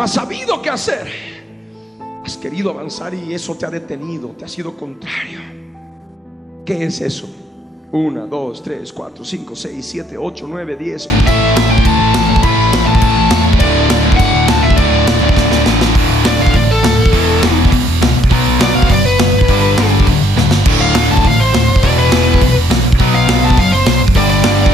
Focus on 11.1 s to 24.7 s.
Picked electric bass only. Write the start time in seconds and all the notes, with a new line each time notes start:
Already playing: G#1
11.27 A1
11.41 A1
11.56 A1
11.85 D2
11.99 A1
12.15 A1
12.30 A1
12.43 A2
12.58 A1
12.72 A1
12.87 A1
13.02 A1
13.16 A1
13.30 E2
13.60 D1
13.75 D1
13.89 D1
14.19 G1
14.34 D1
14.49 D1
14.62 D1
14.78 D2
14.92 D1
15.06 D1
15.21 D1
15.36 D1
15.50 D1
15.66 A1
15.95 D1
16.10 D1
16.25 D1
16.40 D1
16.54 A1
16.84 D1
16.99 A1
17.13 E1
17.43 E1
17.73 B1
17.88 E1
18.02 C#2
18.16 B1
18.31 B1
18.46 B1
18.60 B1
18.75 B1
18.89 F#1
19.19 F#1
19.34 G1
19.48 G1
19.78 G1
20.07 D1
20.21 G1
20.36 D1
20.51 G1
20.66 D1
20.80 D1
20.95 D1
21.10 D1
21.25 A1
21.54 D1
21.69 F#1
21.83 E1
22.12 E1
22.41 B1
22.55 E1
22.70 B1
22.84 B1
22.99 B1
23.13 B1
23.28 B1
23.43 B1
23.57 F#1
23.86 B1
24.01 G1
24.15 G1
24.44 G1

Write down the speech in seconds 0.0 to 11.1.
has sabido qué hacer. Has querido avanzar y eso te ha detenido, te ha sido contrario. ¿Qué es eso? 1, 2, 3, 4, 5, 6, 7, 8, 9, 10,